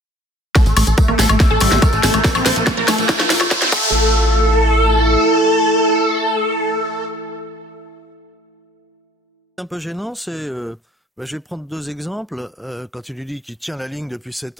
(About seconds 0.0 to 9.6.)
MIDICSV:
0, 0, Header, 1, 8, 480
1, 0, Start_track
1, 0, Tempo, 422535
1, 630, Time_signature, 4, 2, 24, 8
1, 10882, End_track
2, 0, Start_track
2, 0, Title_t, "Ambient pad"
2, 0, Program_c, 0, 92
2, 630, Note_on_c, 0, 64, 80
2, 749, Note_on_c, 0, 69, 82
2, 1090, Note_on_c, 0, 76, 74
2, 2550, Note_off_c, 0, 64, 0
2, 2550, Note_off_c, 0, 69, 0
2, 2550, Note_off_c, 0, 76, 0
2, 2551, Note_on_c, 0, 65, 88
2, 2752, Note_on_c, 0, 77, 73
2, 4230, Note_off_c, 0, 65, 0
2, 4230, Note_off_c, 0, 77, 0
2, 4230, Note_on_c, 0, 64, 78
2, 4302, Note_on_c, 0, 69, 79
2, 4614, Note_on_c, 0, 76, 80
2, 8001, Note_off_c, 0, 64, 0
2, 8073, Note_off_c, 0, 69, 0
2, 8384, Note_off_c, 0, 76, 0
2, 10882, End_track
3, 0, Start_track
3, 0, Title_t, "Synth drone"
3, 0, Program_c, 1, 95
3, 630, Note_on_c, 1, 57, 81
3, 630, Note_on_c, 1, 69, 79
3, 4230, Note_off_c, 1, 57, 0
3, 4230, Note_off_c, 1, 69, 0
3, 10882, End_track
4, 0, Start_track
4, 0, Title_t, "Digital synth lead"
4, 0, Program_c, 2, 84
4, 630, Note_on_c, 2, 69, 97
4, 708, Note_off_c, 2, 69, 0
4, 750, Note_on_c, 2, 57, 65
4, 828, Note_off_c, 2, 57, 0
4, 870, Note_on_c, 2, 57, 68
4, 948, Note_off_c, 2, 57, 0
4, 989, Note_on_c, 2, 69, 90
4, 1068, Note_off_c, 2, 69, 0
4, 1110, Note_on_c, 2, 57, 64
4, 1188, Note_off_c, 2, 57, 0
4, 1229, Note_on_c, 2, 57, 66
4, 1308, Note_off_c, 2, 57, 0
4, 1350, Note_on_c, 2, 69, 90
4, 1428, Note_off_c, 2, 69, 0
4, 1470, Note_on_c, 2, 57, 64
4, 1548, Note_off_c, 2, 57, 0
4, 1589, Note_on_c, 2, 57, 65
4, 1668, Note_off_c, 2, 57, 0
4, 1709, Note_on_c, 2, 69, 92
4, 1788, Note_off_c, 2, 69, 0
4, 1830, Note_on_c, 2, 57, 64
4, 1908, Note_off_c, 2, 57, 0
4, 1950, Note_on_c, 2, 57, 67
4, 2028, Note_off_c, 2, 57, 0
4, 2070, Note_on_c, 2, 70, 90
4, 2148, Note_off_c, 2, 70, 0
4, 2190, Note_on_c, 2, 57, 66
4, 2268, Note_off_c, 2, 57, 0
4, 2310, Note_on_c, 2, 69, 97
4, 2388, Note_off_c, 2, 69, 0
4, 2430, Note_on_c, 2, 58, 65
4, 2508, Note_off_c, 2, 58, 0
4, 2550, Note_on_c, 2, 58, 65
4, 2628, Note_off_c, 2, 58, 0
4, 2669, Note_on_c, 2, 58, 66
4, 2748, Note_off_c, 2, 58, 0
4, 2790, Note_on_c, 2, 72, 98
4, 2868, Note_off_c, 2, 72, 0
4, 2910, Note_on_c, 2, 58, 64
4, 2988, Note_off_c, 2, 58, 0
4, 3030, Note_on_c, 2, 58, 66
4, 3108, Note_off_c, 2, 58, 0
4, 3150, Note_on_c, 2, 58, 66
4, 3228, Note_off_c, 2, 58, 0
4, 3270, Note_on_c, 2, 69, 91
4, 3348, Note_off_c, 2, 69, 0
4, 3390, Note_on_c, 2, 58, 65
4, 3468, Note_off_c, 2, 58, 0
4, 3510, Note_on_c, 2, 58, 66
4, 3588, Note_off_c, 2, 58, 0
4, 4230, Note_on_c, 2, 69, 107
4, 8001, Note_off_c, 2, 69, 0
4, 10882, End_track
5, 0, Start_track
5, 0, Title_t, "Synth arpeggio sound"
5, 0, Program_c, 3, 84
5, 630, Note_on_c, 3, 57, 78
5, 741, Note_off_c, 3, 57, 0
5, 870, Note_on_c, 3, 57, 75
5, 981, Note_off_c, 3, 57, 0
5, 1110, Note_on_c, 3, 70, 82
5, 1155, Note_off_c, 3, 70, 0
5, 1230, Note_on_c, 3, 58, 98
5, 1304, Note_off_c, 3, 58, 0
5, 1350, Note_on_c, 3, 57, 79
5, 1457, Note_off_c, 3, 57, 0
5, 1470, Note_on_c, 3, 57, 76
5, 1515, Note_off_c, 3, 57, 0
5, 1710, Note_on_c, 3, 69, 103
5, 1754, Note_off_c, 3, 69, 0
5, 1830, Note_on_c, 3, 55, 96
5, 1875, Note_off_c, 3, 55, 0
5, 1950, Note_on_c, 3, 55, 75
5, 2024, Note_off_c, 3, 55, 0
5, 2069, Note_on_c, 3, 57, 81
5, 2181, Note_off_c, 3, 57, 0
5, 2310, Note_on_c, 3, 57, 79
5, 2421, Note_off_c, 3, 57, 0
5, 2550, Note_on_c, 3, 72, 82
5, 2595, Note_off_c, 3, 72, 0
5, 2670, Note_on_c, 3, 60, 99
5, 2744, Note_off_c, 3, 60, 0
5, 2790, Note_on_c, 3, 58, 78
5, 2896, Note_off_c, 3, 58, 0
5, 2910, Note_on_c, 3, 58, 75
5, 2954, Note_off_c, 3, 58, 0
5, 3150, Note_on_c, 3, 70, 104
5, 3194, Note_off_c, 3, 70, 0
5, 3270, Note_on_c, 3, 57, 108
5, 3315, Note_off_c, 3, 57, 0
5, 3390, Note_on_c, 3, 57, 79
5, 3464, Note_off_c, 3, 57, 0
5, 3509, Note_on_c, 3, 58, 86
5, 3621, Note_off_c, 3, 58, 0
5, 3750, Note_on_c, 3, 58, 74
5, 3861, Note_off_c, 3, 58, 0
5, 3990, Note_on_c, 3, 72, 86
5, 4034, Note_off_c, 3, 72, 0
5, 4110, Note_on_c, 3, 60, 105
5, 4184, Note_off_c, 3, 60, 0
5, 4230, Note_on_c, 3, 57, 100
5, 4676, Note_off_c, 3, 57, 0
5, 10882, End_track
6, 0, Start_track
6, 0, Title_t, "Analog synth bass"
6, 0, Program_c, 4, 38
6, 750, Note_on_c, 4, 33, 88
6, 830, Note_off_c, 4, 33, 0
6, 870, Note_on_c, 4, 33, 102
6, 950, Note_off_c, 4, 33, 0
6, 990, Note_on_c, 4, 33, 93
6, 1070, Note_off_c, 4, 33, 0
6, 1230, Note_on_c, 4, 33, 85
6, 1310, Note_off_c, 4, 33, 0
6, 1350, Note_on_c, 4, 33, 99
6, 1430, Note_off_c, 4, 33, 0
6, 1470, Note_on_c, 4, 33, 89
6, 1550, Note_off_c, 4, 33, 0
6, 1709, Note_on_c, 4, 33, 85
6, 1790, Note_off_c, 4, 33, 0
6, 1829, Note_on_c, 4, 33, 99
6, 1910, Note_off_c, 4, 33, 0
6, 1949, Note_on_c, 4, 33, 93
6, 2030, Note_off_c, 4, 33, 0
6, 2190, Note_on_c, 4, 33, 84
6, 2270, Note_off_c, 4, 33, 0
6, 2310, Note_on_c, 4, 33, 97
6, 2390, Note_off_c, 4, 33, 0
6, 2430, Note_on_c, 4, 33, 92
6, 2510, Note_off_c, 4, 33, 0
6, 2670, Note_on_c, 4, 34, 91
6, 2750, Note_off_c, 4, 34, 0
6, 2790, Note_on_c, 4, 34, 99
6, 2870, Note_off_c, 4, 34, 0
6, 2910, Note_on_c, 4, 34, 93
6, 2990, Note_off_c, 4, 34, 0
6, 3150, Note_on_c, 4, 34, 88
6, 3230, Note_off_c, 4, 34, 0
6, 3269, Note_on_c, 4, 34, 98
6, 3350, Note_off_c, 4, 34, 0
6, 3390, Note_on_c, 4, 34, 91
6, 3470, Note_off_c, 4, 34, 0
6, 3630, Note_on_c, 4, 34, 88
6, 3710, Note_off_c, 4, 34, 0
6, 3750, Note_on_c, 4, 34, 98
6, 3830, Note_off_c, 4, 34, 0
6, 3870, Note_on_c, 4, 34, 91
6, 3950, Note_off_c, 4, 34, 0
6, 4110, Note_on_c, 4, 34, 89
6, 4190, Note_off_c, 4, 34, 0
6, 4230, Note_on_c, 4, 33, 100
6, 5864, Note_off_c, 4, 33, 0
6, 10882, End_track
7, 0, Start_track
7, 0, Title_t, "Riser"
7, 0, Program_c, 5, 103
7, 630, Note_on_c, 5, 60, 79
7, 4470, Note_off_c, 5, 60, 0
7, 10882, End_track
8, 0, Start_track
8, 0, Title_t, "Drums"
8, 630, Note_on_c, 9, 36, 117
8, 630, Note_on_c, 9, 38, 50
8, 630, Note_on_c, 9, 42, 84
8, 630, Note_on_c, 9, 54, 52
8, 630, Note_on_c, 9, 76, 38
8, 743, Note_off_c, 9, 54, 0
8, 744, Note_off_c, 9, 36, 0
8, 744, Note_off_c, 9, 38, 0
8, 744, Note_off_c, 9, 42, 0
8, 744, Note_off_c, 9, 76, 0
8, 750, Note_on_c, 9, 42, 39
8, 753, Note_on_c, 9, 54, 34
8, 864, Note_off_c, 9, 42, 0
8, 866, Note_off_c, 9, 54, 0
8, 869, Note_on_c, 9, 54, 90
8, 870, Note_on_c, 9, 46, 106
8, 870, Note_on_c, 9, 76, 75
8, 983, Note_off_c, 9, 54, 0
8, 984, Note_off_c, 9, 46, 0
8, 984, Note_off_c, 9, 76, 0
8, 989, Note_on_c, 9, 54, 38
8, 990, Note_on_c, 9, 42, 54
8, 1103, Note_off_c, 9, 54, 0
8, 1104, Note_off_c, 9, 42, 0
8, 1108, Note_on_c, 9, 54, 50
8, 1110, Note_on_c, 9, 36, 116
8, 1110, Note_on_c, 9, 42, 77
8, 1221, Note_off_c, 9, 54, 0
8, 1224, Note_off_c, 9, 36, 0
8, 1224, Note_off_c, 9, 42, 0
8, 1230, Note_on_c, 9, 76, 37
8, 1344, Note_off_c, 9, 76, 0
8, 1350, Note_on_c, 9, 38, 54
8, 1350, Note_on_c, 9, 46, 100
8, 1355, Note_on_c, 9, 54, 102
8, 1464, Note_off_c, 9, 38, 0
8, 1464, Note_off_c, 9, 46, 0
8, 1466, Note_off_c, 9, 54, 0
8, 1466, Note_on_c, 9, 54, 40
8, 1470, Note_on_c, 9, 42, 56
8, 1470, Note_on_c, 9, 76, 72
8, 1580, Note_off_c, 9, 54, 0
8, 1584, Note_off_c, 9, 42, 0
8, 1584, Note_off_c, 9, 76, 0
8, 1590, Note_on_c, 9, 36, 114
8, 1590, Note_on_c, 9, 38, 61
8, 1590, Note_on_c, 9, 42, 86
8, 1594, Note_on_c, 9, 54, 52
8, 1704, Note_off_c, 9, 36, 0
8, 1704, Note_off_c, 9, 38, 0
8, 1704, Note_off_c, 9, 42, 0
8, 1708, Note_off_c, 9, 54, 0
8, 1822, Note_on_c, 9, 54, 84
8, 1830, Note_on_c, 9, 46, 110
8, 1830, Note_on_c, 9, 76, 39
8, 1936, Note_off_c, 9, 54, 0
8, 1944, Note_off_c, 9, 46, 0
8, 1944, Note_off_c, 9, 76, 0
8, 1950, Note_on_c, 9, 38, 56
8, 1950, Note_on_c, 9, 42, 55
8, 1952, Note_on_c, 9, 54, 39
8, 2063, Note_off_c, 9, 38, 0
8, 2063, Note_off_c, 9, 42, 0
8, 2066, Note_off_c, 9, 54, 0
8, 2070, Note_on_c, 9, 36, 116
8, 2070, Note_on_c, 9, 42, 81
8, 2070, Note_on_c, 9, 76, 75
8, 2071, Note_on_c, 9, 54, 52
8, 2183, Note_off_c, 9, 42, 0
8, 2183, Note_off_c, 9, 76, 0
8, 2184, Note_off_c, 9, 36, 0
8, 2184, Note_off_c, 9, 54, 0
8, 2190, Note_on_c, 9, 42, 40
8, 2196, Note_on_c, 9, 54, 38
8, 2303, Note_off_c, 9, 42, 0
8, 2309, Note_off_c, 9, 54, 0
8, 2310, Note_on_c, 9, 38, 68
8, 2310, Note_on_c, 9, 46, 104
8, 2310, Note_on_c, 9, 54, 94
8, 2423, Note_off_c, 9, 38, 0
8, 2423, Note_off_c, 9, 46, 0
8, 2423, Note_off_c, 9, 54, 0
8, 2427, Note_on_c, 9, 54, 42
8, 2430, Note_on_c, 9, 42, 56
8, 2430, Note_on_c, 9, 76, 38
8, 2540, Note_off_c, 9, 54, 0
8, 2543, Note_off_c, 9, 42, 0
8, 2543, Note_off_c, 9, 76, 0
8, 2547, Note_on_c, 9, 54, 59
8, 2550, Note_on_c, 9, 36, 126
8, 2550, Note_on_c, 9, 38, 77
8, 2550, Note_on_c, 9, 42, 81
8, 2661, Note_off_c, 9, 54, 0
8, 2663, Note_off_c, 9, 36, 0
8, 2663, Note_off_c, 9, 38, 0
8, 2663, Note_off_c, 9, 42, 0
8, 2670, Note_on_c, 9, 42, 38
8, 2670, Note_on_c, 9, 54, 35
8, 2670, Note_on_c, 9, 76, 78
8, 2784, Note_off_c, 9, 42, 0
8, 2784, Note_off_c, 9, 54, 0
8, 2784, Note_off_c, 9, 76, 0
8, 2790, Note_on_c, 9, 38, 80
8, 2790, Note_on_c, 9, 46, 109
8, 2791, Note_on_c, 9, 54, 90
8, 2904, Note_off_c, 9, 38, 0
8, 2904, Note_off_c, 9, 46, 0
8, 2905, Note_off_c, 9, 54, 0
8, 2908, Note_on_c, 9, 54, 36
8, 2910, Note_on_c, 9, 42, 54
8, 3022, Note_off_c, 9, 54, 0
8, 3024, Note_off_c, 9, 42, 0
8, 3030, Note_on_c, 9, 36, 127
8, 3030, Note_on_c, 9, 38, 79
8, 3030, Note_on_c, 9, 42, 77
8, 3030, Note_on_c, 9, 76, 38
8, 3031, Note_on_c, 9, 54, 62
8, 3143, Note_off_c, 9, 36, 0
8, 3144, Note_off_c, 9, 38, 0
8, 3144, Note_off_c, 9, 42, 0
8, 3144, Note_off_c, 9, 76, 0
8, 3145, Note_off_c, 9, 54, 0
8, 3270, Note_on_c, 9, 38, 86
8, 3270, Note_on_c, 9, 46, 108
8, 3270, Note_on_c, 9, 76, 74
8, 3275, Note_on_c, 9, 54, 95
8, 3384, Note_off_c, 9, 38, 0
8, 3384, Note_off_c, 9, 46, 0
8, 3384, Note_off_c, 9, 76, 0
8, 3389, Note_off_c, 9, 54, 0
8, 3390, Note_on_c, 9, 42, 54
8, 3404, Note_on_c, 9, 54, 39
8, 3504, Note_off_c, 9, 42, 0
8, 3510, Note_on_c, 9, 36, 127
8, 3510, Note_on_c, 9, 38, 93
8, 3510, Note_on_c, 9, 42, 81
8, 3516, Note_off_c, 9, 54, 0
8, 3516, Note_on_c, 9, 54, 53
8, 3623, Note_off_c, 9, 36, 0
8, 3623, Note_off_c, 9, 38, 0
8, 3623, Note_off_c, 9, 42, 0
8, 3629, Note_off_c, 9, 54, 0
8, 3630, Note_on_c, 9, 38, 84
8, 3630, Note_on_c, 9, 76, 39
8, 3744, Note_off_c, 9, 38, 0
8, 3744, Note_off_c, 9, 76, 0
8, 3750, Note_on_c, 9, 38, 99
8, 3750, Note_on_c, 9, 46, 111
8, 3750, Note_on_c, 9, 54, 89
8, 3863, Note_off_c, 9, 38, 0
8, 3863, Note_off_c, 9, 46, 0
8, 3864, Note_off_c, 9, 54, 0
8, 3870, Note_on_c, 9, 38, 85
8, 3870, Note_on_c, 9, 76, 77
8, 3875, Note_on_c, 9, 54, 40
8, 3983, Note_off_c, 9, 38, 0
8, 3983, Note_off_c, 9, 76, 0
8, 3989, Note_off_c, 9, 54, 0
8, 3990, Note_on_c, 9, 36, 123
8, 3990, Note_on_c, 9, 38, 99
8, 3990, Note_on_c, 9, 42, 80
8, 3993, Note_on_c, 9, 54, 53
8, 4102, Note_off_c, 9, 54, 0
8, 4102, Note_on_c, 9, 54, 42
8, 4103, Note_off_c, 9, 36, 0
8, 4103, Note_off_c, 9, 38, 0
8, 4103, Note_off_c, 9, 42, 0
8, 4110, Note_on_c, 9, 38, 93
8, 4110, Note_on_c, 9, 42, 40
8, 4216, Note_off_c, 9, 54, 0
8, 4223, Note_off_c, 9, 38, 0
8, 4223, Note_off_c, 9, 42, 0
8, 4228, Note_on_c, 9, 54, 99
8, 4229, Note_on_c, 9, 49, 90
8, 4230, Note_on_c, 9, 36, 114
8, 4341, Note_off_c, 9, 54, 0
8, 4343, Note_off_c, 9, 36, 0
8, 4343, Note_off_c, 9, 49, 0
8, 4353, Note_on_c, 9, 54, 46
8, 4467, Note_off_c, 9, 54, 0
8, 10882, End_track
0, 0, End_of_file